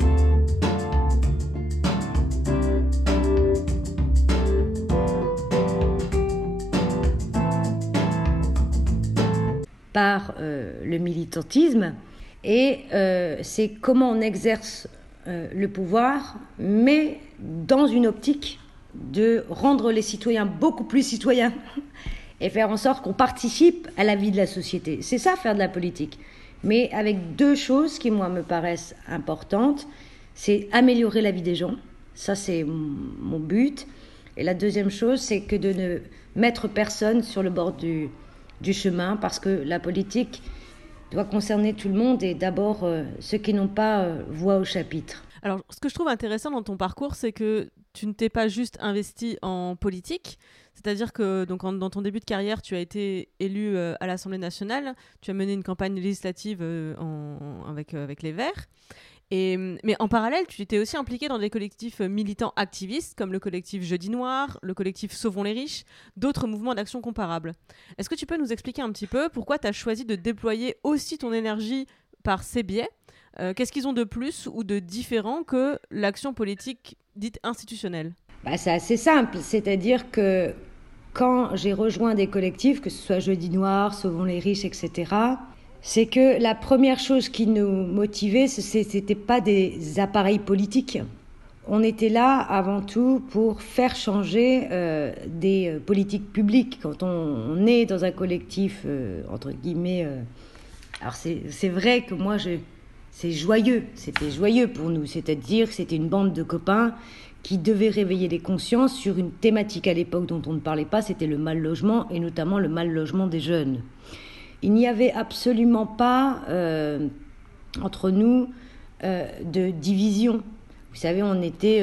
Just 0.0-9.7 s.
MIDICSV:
0, 0, Header, 1, 5, 480
1, 0, Start_track
1, 0, Key_signature, 0, "major"
1, 0, Tempo, 610998
1, 8, Time_signature, 4, 2, 24, 8
1, 7581, End_track
2, 0, Start_track
2, 0, Title_t, "Nylon-string guitar"
2, 0, Program_c, 0, 24
2, 17, Note_on_c, 0, 69, 77
2, 483, Note_off_c, 0, 69, 0
2, 492, Note_on_c, 0, 69, 61
2, 984, Note_off_c, 0, 69, 0
2, 985, Note_on_c, 0, 65, 65
2, 1210, Note_off_c, 0, 65, 0
2, 1219, Note_on_c, 0, 65, 60
2, 1455, Note_off_c, 0, 65, 0
2, 1458, Note_on_c, 0, 64, 69
2, 1939, Note_off_c, 0, 64, 0
2, 1942, Note_on_c, 0, 62, 71
2, 2383, Note_off_c, 0, 62, 0
2, 2421, Note_on_c, 0, 62, 65
2, 3381, Note_on_c, 0, 69, 76
2, 3402, Note_off_c, 0, 62, 0
2, 3857, Note_off_c, 0, 69, 0
2, 3860, Note_on_c, 0, 71, 87
2, 4086, Note_off_c, 0, 71, 0
2, 4096, Note_on_c, 0, 71, 77
2, 4315, Note_off_c, 0, 71, 0
2, 4333, Note_on_c, 0, 71, 68
2, 4569, Note_off_c, 0, 71, 0
2, 4572, Note_on_c, 0, 69, 73
2, 4636, Note_off_c, 0, 69, 0
2, 4814, Note_on_c, 0, 67, 71
2, 5293, Note_on_c, 0, 65, 72
2, 5305, Note_off_c, 0, 67, 0
2, 5739, Note_off_c, 0, 65, 0
2, 5775, Note_on_c, 0, 64, 83
2, 6239, Note_off_c, 0, 64, 0
2, 6249, Note_on_c, 0, 64, 72
2, 7213, Note_on_c, 0, 69, 81
2, 7237, Note_off_c, 0, 64, 0
2, 7581, Note_off_c, 0, 69, 0
2, 7581, End_track
3, 0, Start_track
3, 0, Title_t, "Steel-string acoustic guitar"
3, 0, Program_c, 1, 25
3, 7, Note_on_c, 1, 50, 62
3, 12, Note_on_c, 1, 57, 62
3, 13, Note_on_c, 1, 60, 65
3, 16, Note_on_c, 1, 65, 61
3, 20, Note_on_c, 1, 69, 67
3, 235, Note_off_c, 1, 50, 0
3, 244, Note_on_c, 1, 50, 45
3, 250, Note_off_c, 1, 57, 0
3, 250, Note_off_c, 1, 60, 0
3, 252, Note_off_c, 1, 65, 0
3, 254, Note_off_c, 1, 69, 0
3, 268, Note_on_c, 1, 57, 54
3, 443, Note_off_c, 1, 50, 0
3, 454, Note_off_c, 1, 57, 0
3, 489, Note_on_c, 1, 50, 66
3, 493, Note_on_c, 1, 57, 66
3, 498, Note_on_c, 1, 60, 63
3, 503, Note_on_c, 1, 65, 71
3, 504, Note_on_c, 1, 69, 69
3, 858, Note_off_c, 1, 50, 0
3, 862, Note_off_c, 1, 57, 0
3, 865, Note_off_c, 1, 60, 0
3, 867, Note_off_c, 1, 65, 0
3, 867, Note_on_c, 1, 50, 39
3, 868, Note_off_c, 1, 69, 0
3, 885, Note_on_c, 1, 57, 42
3, 963, Note_off_c, 1, 50, 0
3, 972, Note_on_c, 1, 50, 43
3, 980, Note_off_c, 1, 57, 0
3, 991, Note_on_c, 1, 57, 48
3, 1091, Note_off_c, 1, 50, 0
3, 1100, Note_on_c, 1, 50, 41
3, 1111, Note_off_c, 1, 57, 0
3, 1120, Note_on_c, 1, 57, 45
3, 1198, Note_off_c, 1, 50, 0
3, 1207, Note_on_c, 1, 50, 48
3, 1217, Note_off_c, 1, 57, 0
3, 1225, Note_on_c, 1, 57, 54
3, 1404, Note_off_c, 1, 50, 0
3, 1413, Note_off_c, 1, 57, 0
3, 1450, Note_on_c, 1, 50, 63
3, 1455, Note_on_c, 1, 57, 62
3, 1456, Note_on_c, 1, 60, 61
3, 1465, Note_on_c, 1, 69, 67
3, 1683, Note_off_c, 1, 50, 0
3, 1686, Note_on_c, 1, 48, 48
3, 1691, Note_off_c, 1, 57, 0
3, 1692, Note_off_c, 1, 60, 0
3, 1696, Note_off_c, 1, 69, 0
3, 1709, Note_on_c, 1, 55, 47
3, 1810, Note_off_c, 1, 48, 0
3, 1819, Note_on_c, 1, 48, 38
3, 1830, Note_off_c, 1, 55, 0
3, 1839, Note_on_c, 1, 55, 43
3, 1921, Note_off_c, 1, 48, 0
3, 1925, Note_off_c, 1, 55, 0
3, 1930, Note_on_c, 1, 48, 67
3, 1935, Note_on_c, 1, 55, 59
3, 1942, Note_on_c, 1, 62, 68
3, 1945, Note_on_c, 1, 64, 68
3, 1946, Note_on_c, 1, 67, 71
3, 2158, Note_off_c, 1, 48, 0
3, 2167, Note_on_c, 1, 48, 47
3, 2171, Note_off_c, 1, 55, 0
3, 2174, Note_off_c, 1, 62, 0
3, 2176, Note_off_c, 1, 64, 0
3, 2176, Note_off_c, 1, 67, 0
3, 2188, Note_on_c, 1, 55, 54
3, 2364, Note_off_c, 1, 48, 0
3, 2374, Note_off_c, 1, 55, 0
3, 2403, Note_on_c, 1, 48, 68
3, 2408, Note_on_c, 1, 55, 61
3, 2412, Note_on_c, 1, 62, 63
3, 2417, Note_on_c, 1, 64, 71
3, 2422, Note_on_c, 1, 67, 75
3, 2772, Note_off_c, 1, 48, 0
3, 2780, Note_off_c, 1, 55, 0
3, 2781, Note_on_c, 1, 48, 38
3, 2782, Note_off_c, 1, 62, 0
3, 2784, Note_off_c, 1, 64, 0
3, 2787, Note_off_c, 1, 67, 0
3, 2801, Note_on_c, 1, 55, 42
3, 2873, Note_off_c, 1, 48, 0
3, 2882, Note_on_c, 1, 48, 51
3, 2898, Note_off_c, 1, 55, 0
3, 2907, Note_on_c, 1, 55, 56
3, 3001, Note_off_c, 1, 48, 0
3, 3010, Note_on_c, 1, 48, 43
3, 3025, Note_off_c, 1, 55, 0
3, 3034, Note_on_c, 1, 55, 52
3, 3115, Note_off_c, 1, 48, 0
3, 3125, Note_on_c, 1, 48, 54
3, 3135, Note_off_c, 1, 55, 0
3, 3146, Note_on_c, 1, 55, 56
3, 3323, Note_off_c, 1, 48, 0
3, 3333, Note_off_c, 1, 55, 0
3, 3366, Note_on_c, 1, 48, 68
3, 3372, Note_on_c, 1, 55, 61
3, 3375, Note_on_c, 1, 62, 66
3, 3376, Note_on_c, 1, 64, 70
3, 3379, Note_on_c, 1, 67, 71
3, 3591, Note_off_c, 1, 48, 0
3, 3601, Note_on_c, 1, 48, 51
3, 3609, Note_off_c, 1, 55, 0
3, 3611, Note_off_c, 1, 62, 0
3, 3611, Note_off_c, 1, 64, 0
3, 3613, Note_off_c, 1, 67, 0
3, 3619, Note_on_c, 1, 55, 52
3, 3725, Note_off_c, 1, 48, 0
3, 3734, Note_on_c, 1, 48, 42
3, 3745, Note_off_c, 1, 55, 0
3, 3753, Note_on_c, 1, 55, 44
3, 3841, Note_off_c, 1, 48, 0
3, 3841, Note_on_c, 1, 43, 57
3, 3842, Note_off_c, 1, 55, 0
3, 3844, Note_on_c, 1, 50, 61
3, 3845, Note_on_c, 1, 53, 65
3, 3852, Note_on_c, 1, 65, 69
3, 3853, Note_on_c, 1, 59, 66
3, 3855, Note_on_c, 1, 67, 71
3, 4073, Note_off_c, 1, 43, 0
3, 4082, Note_on_c, 1, 43, 51
3, 4086, Note_off_c, 1, 50, 0
3, 4086, Note_off_c, 1, 53, 0
3, 4090, Note_off_c, 1, 59, 0
3, 4090, Note_off_c, 1, 65, 0
3, 4091, Note_off_c, 1, 67, 0
3, 4095, Note_on_c, 1, 50, 53
3, 4104, Note_on_c, 1, 53, 53
3, 4281, Note_off_c, 1, 43, 0
3, 4288, Note_off_c, 1, 50, 0
3, 4293, Note_off_c, 1, 53, 0
3, 4324, Note_on_c, 1, 43, 62
3, 4325, Note_on_c, 1, 50, 62
3, 4330, Note_on_c, 1, 53, 68
3, 4333, Note_on_c, 1, 59, 67
3, 4336, Note_on_c, 1, 65, 67
3, 4339, Note_on_c, 1, 67, 79
3, 4678, Note_off_c, 1, 43, 0
3, 4687, Note_on_c, 1, 43, 37
3, 4689, Note_off_c, 1, 50, 0
3, 4698, Note_on_c, 1, 50, 43
3, 4701, Note_off_c, 1, 53, 0
3, 4702, Note_off_c, 1, 59, 0
3, 4704, Note_off_c, 1, 65, 0
3, 4705, Note_off_c, 1, 67, 0
3, 4710, Note_on_c, 1, 53, 46
3, 4795, Note_off_c, 1, 43, 0
3, 4804, Note_on_c, 1, 43, 44
3, 4807, Note_off_c, 1, 50, 0
3, 4812, Note_off_c, 1, 53, 0
3, 4816, Note_on_c, 1, 50, 57
3, 4824, Note_on_c, 1, 53, 52
3, 4920, Note_off_c, 1, 43, 0
3, 4929, Note_on_c, 1, 43, 44
3, 4934, Note_off_c, 1, 50, 0
3, 4944, Note_on_c, 1, 50, 45
3, 4945, Note_off_c, 1, 53, 0
3, 4954, Note_on_c, 1, 53, 51
3, 5029, Note_off_c, 1, 43, 0
3, 5039, Note_on_c, 1, 43, 49
3, 5040, Note_off_c, 1, 50, 0
3, 5050, Note_on_c, 1, 50, 53
3, 5051, Note_off_c, 1, 53, 0
3, 5060, Note_on_c, 1, 53, 53
3, 5240, Note_off_c, 1, 43, 0
3, 5245, Note_off_c, 1, 50, 0
3, 5251, Note_off_c, 1, 53, 0
3, 5281, Note_on_c, 1, 43, 62
3, 5287, Note_on_c, 1, 50, 65
3, 5288, Note_on_c, 1, 53, 61
3, 5290, Note_on_c, 1, 59, 70
3, 5293, Note_on_c, 1, 65, 74
3, 5297, Note_on_c, 1, 67, 75
3, 5522, Note_off_c, 1, 43, 0
3, 5525, Note_on_c, 1, 45, 48
3, 5527, Note_off_c, 1, 50, 0
3, 5528, Note_off_c, 1, 53, 0
3, 5529, Note_off_c, 1, 59, 0
3, 5530, Note_off_c, 1, 65, 0
3, 5532, Note_off_c, 1, 67, 0
3, 5538, Note_on_c, 1, 52, 53
3, 5547, Note_on_c, 1, 57, 50
3, 5647, Note_off_c, 1, 45, 0
3, 5656, Note_on_c, 1, 45, 40
3, 5659, Note_off_c, 1, 52, 0
3, 5668, Note_on_c, 1, 52, 44
3, 5669, Note_off_c, 1, 57, 0
3, 5678, Note_on_c, 1, 57, 46
3, 5752, Note_off_c, 1, 45, 0
3, 5756, Note_off_c, 1, 52, 0
3, 5760, Note_off_c, 1, 57, 0
3, 5762, Note_on_c, 1, 45, 63
3, 5766, Note_on_c, 1, 52, 64
3, 5769, Note_on_c, 1, 57, 65
3, 5772, Note_on_c, 1, 60, 68
3, 5774, Note_on_c, 1, 64, 66
3, 5778, Note_on_c, 1, 69, 69
3, 6001, Note_off_c, 1, 45, 0
3, 6007, Note_off_c, 1, 52, 0
3, 6008, Note_off_c, 1, 57, 0
3, 6010, Note_off_c, 1, 60, 0
3, 6011, Note_off_c, 1, 64, 0
3, 6011, Note_on_c, 1, 45, 45
3, 6013, Note_off_c, 1, 69, 0
3, 6021, Note_on_c, 1, 52, 54
3, 6031, Note_on_c, 1, 57, 53
3, 6206, Note_off_c, 1, 45, 0
3, 6211, Note_off_c, 1, 52, 0
3, 6216, Note_off_c, 1, 57, 0
3, 6240, Note_on_c, 1, 45, 66
3, 6245, Note_on_c, 1, 57, 62
3, 6247, Note_on_c, 1, 52, 65
3, 6249, Note_on_c, 1, 60, 64
3, 6253, Note_on_c, 1, 64, 75
3, 6257, Note_on_c, 1, 69, 63
3, 6607, Note_off_c, 1, 45, 0
3, 6617, Note_on_c, 1, 45, 39
3, 6619, Note_off_c, 1, 57, 0
3, 6620, Note_off_c, 1, 52, 0
3, 6620, Note_off_c, 1, 60, 0
3, 6623, Note_off_c, 1, 64, 0
3, 6624, Note_off_c, 1, 69, 0
3, 6632, Note_on_c, 1, 52, 41
3, 6639, Note_on_c, 1, 57, 43
3, 6717, Note_off_c, 1, 45, 0
3, 6726, Note_on_c, 1, 45, 48
3, 6730, Note_off_c, 1, 52, 0
3, 6738, Note_off_c, 1, 57, 0
3, 6739, Note_on_c, 1, 52, 50
3, 6750, Note_on_c, 1, 57, 58
3, 6838, Note_off_c, 1, 45, 0
3, 6847, Note_on_c, 1, 45, 49
3, 6852, Note_off_c, 1, 52, 0
3, 6861, Note_on_c, 1, 52, 48
3, 6863, Note_off_c, 1, 57, 0
3, 6873, Note_on_c, 1, 57, 52
3, 6949, Note_off_c, 1, 45, 0
3, 6958, Note_on_c, 1, 45, 49
3, 6961, Note_off_c, 1, 52, 0
3, 6970, Note_on_c, 1, 52, 59
3, 6974, Note_off_c, 1, 57, 0
3, 6982, Note_on_c, 1, 57, 61
3, 7160, Note_off_c, 1, 45, 0
3, 7166, Note_off_c, 1, 52, 0
3, 7172, Note_off_c, 1, 57, 0
3, 7203, Note_on_c, 1, 45, 60
3, 7203, Note_on_c, 1, 52, 63
3, 7210, Note_on_c, 1, 57, 62
3, 7212, Note_on_c, 1, 60, 65
3, 7214, Note_on_c, 1, 64, 64
3, 7220, Note_on_c, 1, 69, 70
3, 7432, Note_off_c, 1, 45, 0
3, 7442, Note_on_c, 1, 45, 50
3, 7446, Note_off_c, 1, 52, 0
3, 7449, Note_off_c, 1, 57, 0
3, 7450, Note_off_c, 1, 60, 0
3, 7451, Note_off_c, 1, 64, 0
3, 7454, Note_off_c, 1, 69, 0
3, 7455, Note_on_c, 1, 52, 50
3, 7462, Note_on_c, 1, 57, 49
3, 7558, Note_off_c, 1, 45, 0
3, 7573, Note_off_c, 1, 52, 0
3, 7581, Note_off_c, 1, 57, 0
3, 7581, End_track
4, 0, Start_track
4, 0, Title_t, "Upright bass"
4, 0, Program_c, 2, 32
4, 2, Note_on_c, 2, 38, 81
4, 347, Note_off_c, 2, 38, 0
4, 378, Note_on_c, 2, 41, 63
4, 699, Note_off_c, 2, 41, 0
4, 728, Note_on_c, 2, 36, 71
4, 949, Note_off_c, 2, 36, 0
4, 970, Note_on_c, 2, 38, 76
4, 1417, Note_off_c, 2, 38, 0
4, 1446, Note_on_c, 2, 33, 69
4, 1667, Note_off_c, 2, 33, 0
4, 1688, Note_on_c, 2, 36, 74
4, 1909, Note_off_c, 2, 36, 0
4, 1930, Note_on_c, 2, 36, 81
4, 2617, Note_off_c, 2, 36, 0
4, 2647, Note_on_c, 2, 40, 77
4, 3095, Note_off_c, 2, 40, 0
4, 3127, Note_on_c, 2, 36, 75
4, 3575, Note_off_c, 2, 36, 0
4, 3604, Note_on_c, 2, 29, 75
4, 3826, Note_off_c, 2, 29, 0
4, 3846, Note_on_c, 2, 31, 84
4, 4189, Note_off_c, 2, 31, 0
4, 4224, Note_on_c, 2, 35, 65
4, 4542, Note_off_c, 2, 35, 0
4, 4568, Note_on_c, 2, 31, 74
4, 4789, Note_off_c, 2, 31, 0
4, 4808, Note_on_c, 2, 31, 84
4, 5256, Note_off_c, 2, 31, 0
4, 5293, Note_on_c, 2, 35, 72
4, 5511, Note_off_c, 2, 35, 0
4, 5527, Note_on_c, 2, 33, 77
4, 5748, Note_off_c, 2, 33, 0
4, 5767, Note_on_c, 2, 33, 78
4, 6456, Note_off_c, 2, 33, 0
4, 6487, Note_on_c, 2, 36, 75
4, 6936, Note_off_c, 2, 36, 0
4, 6967, Note_on_c, 2, 33, 76
4, 7416, Note_off_c, 2, 33, 0
4, 7447, Note_on_c, 2, 36, 75
4, 7581, Note_off_c, 2, 36, 0
4, 7581, End_track
5, 0, Start_track
5, 0, Title_t, "Drums"
5, 1, Note_on_c, 9, 82, 54
5, 3, Note_on_c, 9, 36, 87
5, 80, Note_off_c, 9, 82, 0
5, 82, Note_off_c, 9, 36, 0
5, 139, Note_on_c, 9, 82, 41
5, 218, Note_off_c, 9, 82, 0
5, 375, Note_on_c, 9, 82, 38
5, 454, Note_off_c, 9, 82, 0
5, 485, Note_on_c, 9, 38, 86
5, 491, Note_on_c, 9, 82, 54
5, 564, Note_off_c, 9, 38, 0
5, 570, Note_off_c, 9, 82, 0
5, 618, Note_on_c, 9, 82, 37
5, 697, Note_off_c, 9, 82, 0
5, 726, Note_on_c, 9, 36, 72
5, 805, Note_off_c, 9, 36, 0
5, 864, Note_on_c, 9, 82, 38
5, 942, Note_off_c, 9, 82, 0
5, 964, Note_on_c, 9, 82, 63
5, 966, Note_on_c, 9, 36, 67
5, 1042, Note_off_c, 9, 82, 0
5, 1045, Note_off_c, 9, 36, 0
5, 1100, Note_on_c, 9, 82, 41
5, 1178, Note_off_c, 9, 82, 0
5, 1339, Note_on_c, 9, 82, 41
5, 1418, Note_off_c, 9, 82, 0
5, 1446, Note_on_c, 9, 38, 88
5, 1447, Note_on_c, 9, 82, 56
5, 1525, Note_off_c, 9, 38, 0
5, 1525, Note_off_c, 9, 82, 0
5, 1579, Note_on_c, 9, 82, 44
5, 1657, Note_off_c, 9, 82, 0
5, 1686, Note_on_c, 9, 36, 81
5, 1690, Note_on_c, 9, 82, 38
5, 1765, Note_off_c, 9, 36, 0
5, 1768, Note_off_c, 9, 82, 0
5, 1814, Note_on_c, 9, 82, 39
5, 1892, Note_off_c, 9, 82, 0
5, 1925, Note_on_c, 9, 82, 55
5, 2003, Note_off_c, 9, 82, 0
5, 2061, Note_on_c, 9, 82, 44
5, 2140, Note_off_c, 9, 82, 0
5, 2297, Note_on_c, 9, 82, 40
5, 2376, Note_off_c, 9, 82, 0
5, 2406, Note_on_c, 9, 38, 86
5, 2412, Note_on_c, 9, 82, 56
5, 2484, Note_off_c, 9, 38, 0
5, 2490, Note_off_c, 9, 82, 0
5, 2540, Note_on_c, 9, 82, 41
5, 2618, Note_off_c, 9, 82, 0
5, 2648, Note_on_c, 9, 36, 71
5, 2727, Note_off_c, 9, 36, 0
5, 2788, Note_on_c, 9, 82, 40
5, 2866, Note_off_c, 9, 82, 0
5, 2889, Note_on_c, 9, 36, 67
5, 2890, Note_on_c, 9, 82, 64
5, 2968, Note_off_c, 9, 36, 0
5, 2969, Note_off_c, 9, 82, 0
5, 3025, Note_on_c, 9, 82, 44
5, 3104, Note_off_c, 9, 82, 0
5, 3127, Note_on_c, 9, 36, 62
5, 3206, Note_off_c, 9, 36, 0
5, 3265, Note_on_c, 9, 82, 39
5, 3343, Note_off_c, 9, 82, 0
5, 3370, Note_on_c, 9, 38, 96
5, 3371, Note_on_c, 9, 82, 55
5, 3449, Note_off_c, 9, 38, 0
5, 3449, Note_off_c, 9, 82, 0
5, 3502, Note_on_c, 9, 82, 44
5, 3580, Note_off_c, 9, 82, 0
5, 3734, Note_on_c, 9, 82, 42
5, 3813, Note_off_c, 9, 82, 0
5, 3844, Note_on_c, 9, 82, 52
5, 3847, Note_on_c, 9, 36, 84
5, 3923, Note_off_c, 9, 82, 0
5, 3925, Note_off_c, 9, 36, 0
5, 3986, Note_on_c, 9, 82, 46
5, 4065, Note_off_c, 9, 82, 0
5, 4221, Note_on_c, 9, 82, 38
5, 4300, Note_off_c, 9, 82, 0
5, 4328, Note_on_c, 9, 38, 84
5, 4333, Note_on_c, 9, 82, 55
5, 4406, Note_off_c, 9, 38, 0
5, 4412, Note_off_c, 9, 82, 0
5, 4461, Note_on_c, 9, 82, 40
5, 4539, Note_off_c, 9, 82, 0
5, 4567, Note_on_c, 9, 36, 79
5, 4646, Note_off_c, 9, 36, 0
5, 4705, Note_on_c, 9, 38, 27
5, 4708, Note_on_c, 9, 82, 42
5, 4783, Note_off_c, 9, 38, 0
5, 4787, Note_off_c, 9, 82, 0
5, 4808, Note_on_c, 9, 36, 70
5, 4811, Note_on_c, 9, 82, 64
5, 4887, Note_off_c, 9, 36, 0
5, 4889, Note_off_c, 9, 82, 0
5, 4942, Note_on_c, 9, 82, 40
5, 5021, Note_off_c, 9, 82, 0
5, 5180, Note_on_c, 9, 82, 42
5, 5259, Note_off_c, 9, 82, 0
5, 5287, Note_on_c, 9, 38, 87
5, 5287, Note_on_c, 9, 82, 54
5, 5366, Note_off_c, 9, 38, 0
5, 5366, Note_off_c, 9, 82, 0
5, 5418, Note_on_c, 9, 82, 44
5, 5497, Note_off_c, 9, 82, 0
5, 5526, Note_on_c, 9, 36, 82
5, 5530, Note_on_c, 9, 82, 39
5, 5604, Note_off_c, 9, 36, 0
5, 5608, Note_off_c, 9, 82, 0
5, 5653, Note_on_c, 9, 82, 42
5, 5731, Note_off_c, 9, 82, 0
5, 5763, Note_on_c, 9, 82, 56
5, 5842, Note_off_c, 9, 82, 0
5, 5903, Note_on_c, 9, 82, 45
5, 5981, Note_off_c, 9, 82, 0
5, 6001, Note_on_c, 9, 82, 42
5, 6080, Note_off_c, 9, 82, 0
5, 6136, Note_on_c, 9, 82, 38
5, 6215, Note_off_c, 9, 82, 0
5, 6240, Note_on_c, 9, 38, 93
5, 6246, Note_on_c, 9, 82, 54
5, 6319, Note_off_c, 9, 38, 0
5, 6324, Note_off_c, 9, 82, 0
5, 6373, Note_on_c, 9, 82, 38
5, 6452, Note_off_c, 9, 82, 0
5, 6485, Note_on_c, 9, 36, 74
5, 6564, Note_off_c, 9, 36, 0
5, 6621, Note_on_c, 9, 82, 41
5, 6700, Note_off_c, 9, 82, 0
5, 6723, Note_on_c, 9, 82, 63
5, 6726, Note_on_c, 9, 36, 70
5, 6802, Note_off_c, 9, 82, 0
5, 6804, Note_off_c, 9, 36, 0
5, 6855, Note_on_c, 9, 82, 42
5, 6933, Note_off_c, 9, 82, 0
5, 6965, Note_on_c, 9, 36, 62
5, 6967, Note_on_c, 9, 82, 42
5, 7043, Note_off_c, 9, 36, 0
5, 7046, Note_off_c, 9, 82, 0
5, 7096, Note_on_c, 9, 82, 41
5, 7174, Note_off_c, 9, 82, 0
5, 7199, Note_on_c, 9, 38, 89
5, 7200, Note_on_c, 9, 82, 55
5, 7278, Note_off_c, 9, 38, 0
5, 7278, Note_off_c, 9, 82, 0
5, 7335, Note_on_c, 9, 82, 48
5, 7413, Note_off_c, 9, 82, 0
5, 7581, End_track
0, 0, End_of_file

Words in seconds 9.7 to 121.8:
par euh, le militantisme. Et euh, c'est comment on exerce euh, le pouvoir, mais dans une optique de rendre les citoyens beaucoup plus citoyens et faire en sorte qu'on participe à la vie de la société. C'est ça, faire de la politique mais avec deux choses qui, moi, me paraissent importantes. C'est améliorer la vie des gens, ça c'est mon but. Et la deuxième chose, c'est que de ne mettre personne sur le bord du, chemin, parce que la politique doit concerner tout le monde et d'abord euh, ceux qui n'ont pas euh, voix au chapitre. Alors, ce que je trouve intéressant dans ton parcours, c'est que tu ne t'es pas juste investi en politique, c'est-à-dire que donc dans ton début de carrière, tu as été élu euh, à l'Assemblée nationale, tu as mené une campagne législative avec, avec les Verts. Et, mais en parallèle, tu étais aussi impliqué dans des collectifs militants activistes comme le collectif Jeudi Noir, le collectif Sauvons les riches, d'autres mouvements d'action comparables. Est-ce que tu peux nous expliquer un petit peu pourquoi tu as choisi de déployer aussi ton énergie par ces biais? Euh, Qu'est-ce qu'ils ont de plus ou de différent que l'action politique dite institutionnelle? Bah, C'est assez simple, c'est-à-dire que quand j'ai rejoint des collectifs, que ce soit Jeudi Noir, Sauvons les riches, etc., c'est que la première chose qui nous motivait, ce n'était pas des appareils politiques. On était là avant tout pour faire changer euh, des euh, politiques publiques. Quand on, est dans un collectif, euh, entre guillemets, alors c'est vrai que moi, c'est joyeux, c'était joyeux pour nous, c'est-à-dire que c'était une bande de copains qui devaient réveiller les consciences sur une thématique à l'époque dont on ne parlait pas, c'était le mal logement et notamment le mal logement des jeunes il n'y avait absolument pas euh, entre nous euh, de division. Vous savez, on était